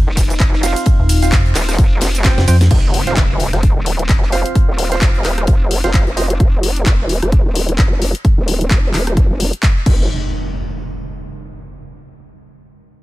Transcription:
Already playing: F3 A#3 D#4
0.07 D#1
0.17 kick, snare, closed hi-hat, open hi-hat, ride, cabasa
0.30 closed hi-hat, cabasa
0.40 F1, kick, clap, closed hi-hat, cabasa
0.53 snare
0.63 C4 F4 C5 F5, closed hi-hat, open hi-hat, ride, cabasa
0.76 closed hi-hat, cabasa
0.86 kick, closed hi-hat, cabasa
0.99 D#1
1.09 open hi-hat, ride, cabasa
1.22 C4 F4 C5 F5, snare, closed hi-hat, cabasa
1.32 F1, kick, snare, clap, closed hi-hat, cabasa
1.46 closed hi-hat
1.55 D#1, cross-stick, snare, clap, closed hi-hat, open hi-hat, ride, cabasa
1.62 snare, closed hi-hat
1.69 cross-stick, snare, closed hi-hat, cabasa
1.74 snare, closed hi-hat
1.79 F1, kick, closed hi-hat, cabasa
2.01 F1, snare, closed hi-hat, open hi-hat, ride, cabasa
2.15 snare, closed hi-hat, cabasa
2.24 C4 F4 C5 G5, kick, snare, clap, closed hi-hat, cabasa
2.38 F1, snare
2.48 F2 C4 F4 C5 G5, closed hi-hat, open hi-hat, ride, cabasa
2.61 snare, closed hi-hat, cabasa
2.71 F1, kick, closed hi-hat, crash, impact
2.94 closed hi-hat, open hi-hat
3.07 C4 F4 C5 F5, snare, closed hi-hat
3.17 D#1, kick, snare, clap, closed hi-hat
3.40 closed hi-hat, open hi-hat
3.53 F1, cross-stick, snare, closed hi-hat
3.63 kick, closed hi-hat
3.76 D#1
3.86 closed hi-hat, open hi-hat
3.99 closed hi-hat
4.09 F1, kick, snare, clap, closed hi-hat
4.23 snare
4.32 C4 F4 C5 F5, closed hi-hat, open hi-hat
4.46 closed hi-hat
4.55 kick, closed hi-hat
4.69 D#1
4.78 open hi-hat
4.92 C4 F4 C5 F5, snare, closed hi-hat
5.01 F1, kick, snare, clap, closed hi-hat
5.14 closed hi-hat
5.25 D#1, cross-stick, clap, closed hi-hat, open hi-hat
5.38 cross-stick, closed hi-hat
5.47 F1, kick, closed hi-hat
5.71 closed hi-hat, open hi-hat
5.84 F1 C4 F4 C5 F5, snare, closed hi-hat
5.94 C4 F4 C5 F5, kick, snare, clap, closed hi-hat
6.07 F1, closed hi-hat
6.17 C4 F4 C5 D#5, closed hi-hat, open hi-hat
6.30 closed hi-hat
6.40 F1, kick, closed hi-hat
6.63 open hi-hat
6.76 closed hi-hat
6.86 D#1, kick, clap, closed hi-hat
7.09 open hi-hat
7.22 F1, cross-stick, closed hi-hat
7.32 kick, closed hi-hat
7.46 D#1
7.55 open hi-hat
7.69 closed hi-hat
7.78 F1, kick, clap, closed hi-hat
8.02 open hi-hat
8.15 closed hi-hat
8.25 kick, closed hi-hat
8.38 D#1
8.48 open hi-hat
8.61 closed hi-hat
8.71 F1, kick, clap, closed hi-hat
8.94 D#1, cross-stick, clap, open hi-hat
9.07 cross-stick, closed hi-hat
9.17 F1, kick, closed hi-hat
9.30 F1
9.40 open hi-hat
9.53 closed hi-hat
9.63 kick, clap, closed hi-hat
9.86 F1, kick, crash, impact

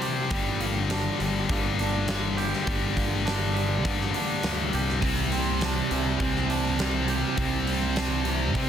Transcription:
Already playing: C3 E3 G3 C4 D4
0.02 G4, open hi-hat
0.30 G1 G2 D3 G3, kick, open hi-hat
0.60 A#3, open hi-hat
0.90 D4, snare, open hi-hat
1.20 G1 G3, open hi-hat
1.49 G1 G2 D3 G3 A#3, kick, open hi-hat
1.79 D4, open hi-hat
2.08 A#3, snare, open hi-hat
2.37 G4, open hi-hat
2.53 snare
2.66 G1 G2 D3 G3, kick, open hi-hat
2.96 A#3, kick, open hi-hat
3.25 D4, snare, open hi-hat
3.54 G3, open hi-hat
3.84 G2 D3 G3 A#3, kick, open hi-hat
4.01 snare
4.14 D4, open hi-hat
4.43 D2 A#3, snare, open hi-hat
4.73 C2 G4, open hi-hat
4.89 snare
5.01 C2 C3 G3 C4, kick, open hi-hat
5.32 C4, open hi-hat
5.61 D4, snare, open hi-hat
5.90 C2 C3 E3 G3 C4, open hi-hat
6.18 C2 C3 G3 C4, kick, open hi-hat
6.22 C4
6.36 snare
6.50 D4, open hi-hat
6.78 C3 G3 C4, snare, open hi-hat
7.08 G4, open hi-hat
7.36 C2 C3 G3 C4, kick, open hi-hat
7.40 C4
7.67 C4, open hi-hat
7.96 D4, snare, open hi-hat
8.25 C3 E3 G3 C4, open hi-hat
8.54 C3 G3 C4, kick, open hi-hat

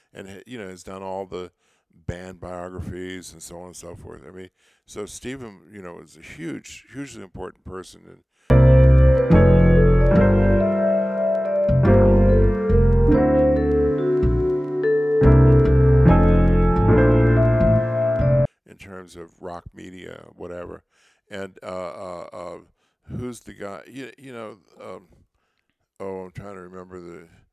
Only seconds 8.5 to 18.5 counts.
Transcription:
Already playing: C2 C3 A#3
8.50 E4 C5 D5
9.17 B4
9.30 F1 F3 D#4 G#4 A4
9.35 C#5
9.76 A4
10.01 D5
10.11 G3 F4
10.15 G1 A4 A#4
10.21 C5
10.60 E5
11.45 D5
11.69 F1
11.83 G1 G3 F4 G4 C5
11.88 A#3
12.29 A4
12.69 F1 A#4
13.08 D2 D3 C4
13.14 E4 F#4 C5
13.56 A4
13.98 F#4
14.23 A#1
14.83 A4
15.21 C2 C3 A#3 D4
15.26 E4
15.65 C2
16.05 F1 F3 C#4 D#4 G#5
16.10 A4
16.76 G#1
16.88 A#1 A#2 A3
16.93 D4 E4
16.98 C5
17.37 E5
17.60 A1
18.19 F1 D5

